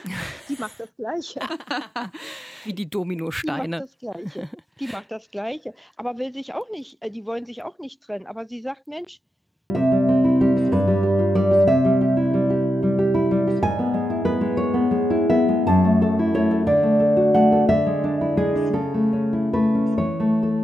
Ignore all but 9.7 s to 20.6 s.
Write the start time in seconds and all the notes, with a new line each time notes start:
9.75 C3 E5
9.92 G3
10.09 C4
10.24 E4
10.41 G3 G4
10.56 C4
10.72 G2 B4
10.87 G3
11.03 G4
11.19 F4
11.35 G3 D5
11.51 G4
11.67 C3 E5
11.85 G3
12.01 G4
12.17 E4
12.34 G3
12.50 G4
12.83 G3
12.99 G4
13.14 E4
13.31 G3
13.47 G4
13.62 G#2 G#5
13.79 B3
13.94 G#3
14.10 E4
14.25 B3 B4
14.41 G#3
14.57 C#5
14.74 B3
14.91 G#3
15.10 E4
15.30 B3 E5
15.49 G#3
15.67 F#2 A5
15.85 A3
16.02 A4
16.19 E4
16.34 A3 C#5
16.51 A4
16.67 D3 D5
16.83 A3
17.00 A4
17.17 F#4
17.34 A3 F#5
17.52 A4
17.69 D3 E5
17.87 G#3
18.04 D4
18.21 E4
18.37 G#3 G#4
18.55 D4
18.73 C#3 A4
18.94 A3
19.13 C#4
19.33 E4
19.53 A3 B4
19.75 C#4
19.98 E3 C#5
20.20 A3
20.43 A4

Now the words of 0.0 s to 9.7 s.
die macht das Gleiche. Wie die Dominosteine. Die macht das Gleiche. Die macht das Gleiche. Aber will sich auch nicht, äh, die wollen sich auch nicht trennen. Aber sie sagt, Mensch,